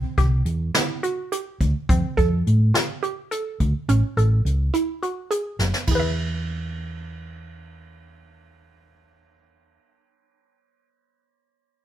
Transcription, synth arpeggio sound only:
0.18 G4
0.75 E4
1.03 F#4
1.32 G4
1.89 C4
2.17 A4
2.74 F4
3.03 G4
3.31 A4
3.89 C#4
4.17 A4
4.74 E4
5.03 F#4
5.31 G#4
5.87 E4 G#4
5.95 B4
5.99 E5

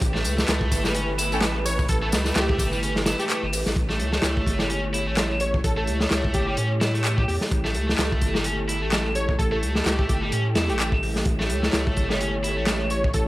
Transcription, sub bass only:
0.01 A1
0.25 C#2
0.48 C#2
0.72 G1
1.32 A1
1.89 A1
2.12 C#2
2.36 C#2
2.59 G1
3.43 G1
3.53 A1
3.66 A1
3.76 A1
4.00 C#2
4.23 C#2
4.47 G1
5.07 A1
5.64 A1
5.87 C#2
6.11 C#2
6.35 G1
6.58 A2
7.28 E2
7.51 A1
7.75 C#2
7.98 C#2
8.22 G1
8.82 A1
9.39 A1
9.63 C#2
9.86 C#2
10.09 G1
10.32 A2
10.56 E2
10.69 A1
11.26 A1
11.50 C#2
11.73 C#2
11.97 G1
12.57 A1
13.14 A1

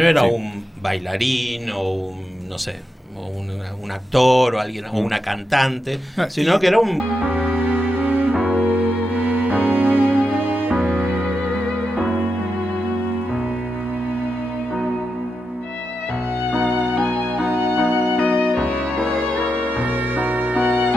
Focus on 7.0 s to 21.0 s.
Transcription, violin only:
Already playing: G#4
7.21 G4
8.33 A#4
9.50 G#4
10.70 B4
11.97 F#4
13.30 D#4
15.65 E5
16.10 F#5
16.97 G#5
17.39 F#5
18.19 D#5
18.58 C#5
20.55 F#5

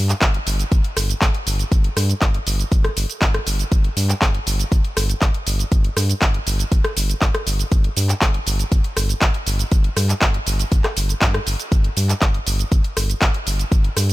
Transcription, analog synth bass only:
Already playing: G2
0.22 G1
0.47 G1
0.72 G1
0.97 G1
1.22 G1
1.47 G1
1.72 G1
1.97 G2
2.22 G1
2.47 G1
2.72 G1
2.97 G1
3.22 G1
3.47 G1
3.72 G1
3.97 G2
4.22 G1
4.47 G1
4.72 G1
4.97 G1
5.22 G1
5.47 G1
5.72 G1
5.97 G2
6.22 G1
6.47 G1
6.72 G1
6.97 G1
7.22 G1
7.47 G1
7.72 G1
7.97 G2
8.22 G1
8.47 G1
8.72 G1
8.97 G1
9.22 G1
9.47 G1
9.72 G1
9.97 G2
10.22 G1
10.47 G1
10.72 G1
10.97 G1
11.22 G2
11.47 G1
11.72 G1
11.97 G2
12.22 G1
12.47 G1
12.72 G1
12.97 G1
13.22 G1
13.47 G1
13.72 G1
13.97 G2

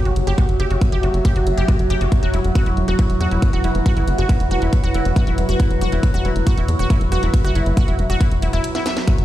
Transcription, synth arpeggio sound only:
0.05 F#4
0.27 G4
0.38 F#4
0.60 G4
0.71 F#4
0.92 G4
1.03 F#4
1.25 G4
1.36 F#4
1.58 G4
1.68 F#4
1.90 G4
2.01 F#4
2.23 F#4
2.34 E4
2.55 F#4
2.66 E4
2.88 F#4
2.99 E4
3.21 F#4
3.31 E4
3.53 F#4
3.64 E4
3.86 F#4
3.97 E4
4.18 F#4
4.29 E4
4.51 F#4
4.62 E4
4.84 F#4
4.95 E4
5.16 F#4
5.27 E4
5.49 F#4
5.60 E4
5.81 F#4
5.92 E4
6.14 F#4
6.25 E4
6.47 F#4
6.58 E4
6.79 F#4
6.90 E4
7.12 F#4
7.23 E4
7.44 F#4
7.55 E4
7.77 F#4
7.88 E4
8.10 F#4
8.21 E4
8.42 E4
8.53 E4
8.75 E4
8.86 E5
9.08 F#4

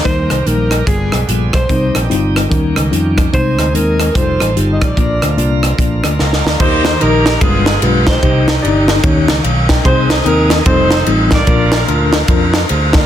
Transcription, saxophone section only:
6.61 D#4 G4 C5
7.01 D#4 G4 A#4
7.41 B3 F4 G#4
8.07 D#4 G4 C5
9.85 D#4 G#4 C5
10.11 C5
10.25 D#4 A#4
10.66 D#4 A4 C5
11.32 F4 A#4 D5

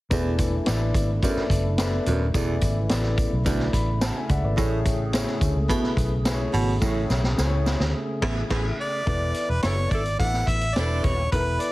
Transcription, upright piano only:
0.10 E3 B3 E4 A4 D5
0.66 B3 E4 A4 D5
1.22 B3 E4 G#4 D5
1.29 A4
1.78 B3 E4 A4 D5
2.34 E3 B3 E4 A4 D5
2.89 B3 E4 A4 D5
3.45 B3 E4 A4 D5
3.73 B5
4.01 F#5 A5
4.16 E5 G#5
4.29 D5 E5 F#5
4.44 B4 D5
4.57 A2 A3 E4 G#4 C#5
5.12 A3 E4 G#4 C#5
5.69 A3 E4 G#4 B4
6.25 A3 E4 G#4 B4
6.32 C#5
6.81 A2 A3 E4 G#4 C#5
7.38 A3 E4 G#4 C5
7.46 C#5
8.22 A3 E4 G#4 E5
8.50 A3 E4 G#4 E5
9.06 E3 B3 E4 A4 D5
9.62 B3 E4 A4 D5
10.18 B3 E4 A4 E5
10.76 B3 E4 A4 B4
11.33 E3 B3 E4 A4 A#4
11.40 B4

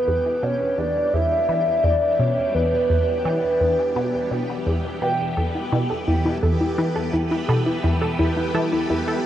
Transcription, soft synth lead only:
Already playing: B4
0.43 C#5
0.78 D5
1.14 E5
1.84 D5
2.20 C#5
2.55 B4
5.02 G5

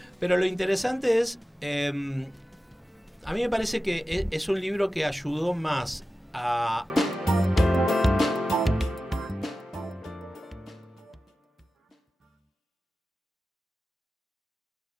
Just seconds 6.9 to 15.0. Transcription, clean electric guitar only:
6.95 muted clean electric guitar stroke
7.26 G3 D4 F4 A#4
7.44 muted clean electric guitar stroke
7.57 muted clean electric guitar stroke
7.74 G3 C4 E4 C5
7.88 muted clean electric guitar stroke
8.05 muted clean electric guitar stroke
8.18 muted clean electric guitar stroke
8.36 muted clean electric guitar stroke
8.50 G3 C4 E4 A4
8.81 muted clean electric guitar stroke
8.98 muted clean electric guitar stroke
9.11 G3 C4 E4 C5
9.29 muted clean electric guitar stroke
9.43 muted clean electric guitar stroke
9.60 muted clean electric guitar stroke
9.73 G3 C4 E4 A4
9.90 muted clean electric guitar stroke
10.04 muted clean electric guitar stroke
10.21 F3 A#3 D4 A#4
10.35 muted clean electric guitar stroke
10.52 muted clean electric guitar stroke
10.67 muted clean electric guitar stroke
10.83 muted clean electric guitar stroke
10.96 F3 A#3 D4 A4
11.13 muted clean electric guitar stroke
11.28 muted clean electric guitar stroke
11.44 muted clean electric guitar stroke
11.75 F3 A#3 D4 A4
11.89 muted clean electric guitar stroke
12.06 muted clean electric guitar stroke
12.19 F3 A#3 D4 A4
12.37 muted clean electric guitar stroke

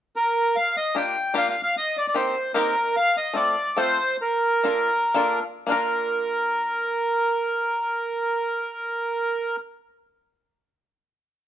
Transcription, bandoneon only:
0.16 A#4
0.56 F5
0.77 D#5
0.97 G5
1.37 F5
1.50 F5
1.63 F5
1.77 D#5
1.97 D5
2.08 D5
2.16 C5
2.55 A#4
2.96 F5
3.17 D#5
3.36 D5
3.78 C5
4.21 A#4
5.70 A#4

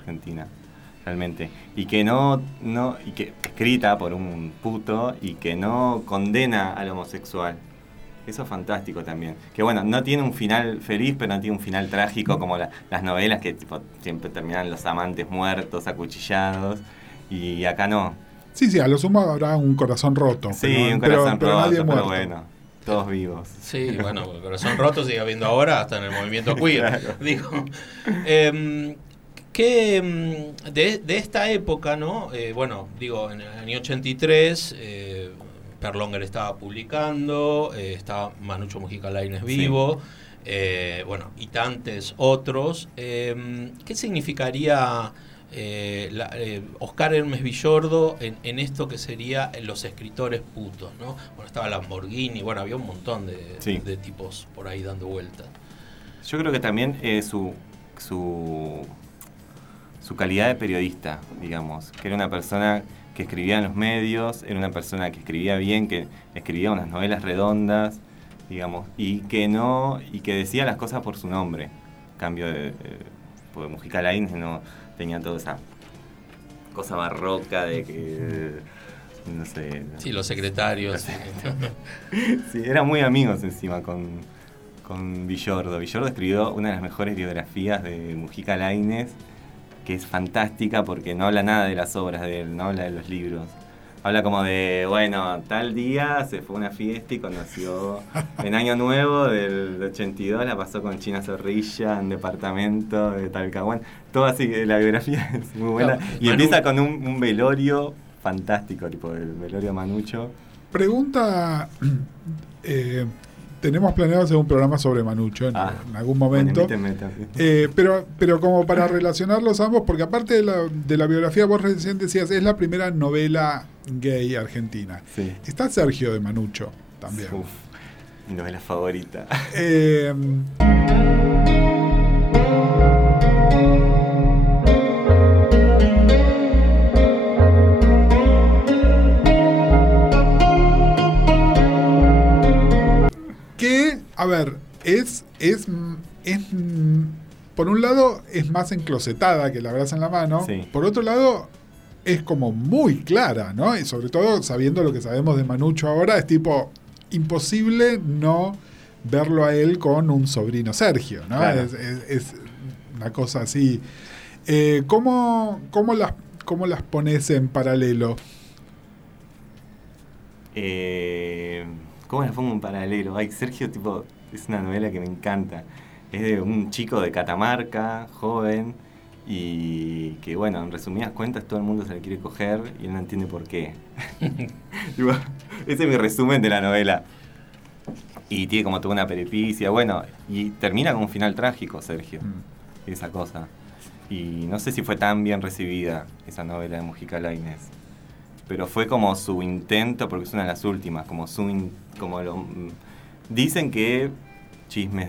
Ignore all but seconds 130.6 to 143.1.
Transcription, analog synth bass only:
Already playing: A#1
130.88 D#1
131.33 D#1
131.91 D#1
132.33 D#1
132.78 A#1
133.20 D#1
133.65 D#1
134.22 D#1
134.64 A#1
135.09 F2
135.51 A#1
135.95 A#1
136.53 A#1
136.94 A#1
137.39 F2
137.80 A#1
138.25 A#1
138.83 A#1
139.24 D#1
139.70 A#1
140.11 D#1
140.56 D#1
141.14 D#1
141.56 D#1
142.01 A#1
142.43 D#1
142.87 D#1

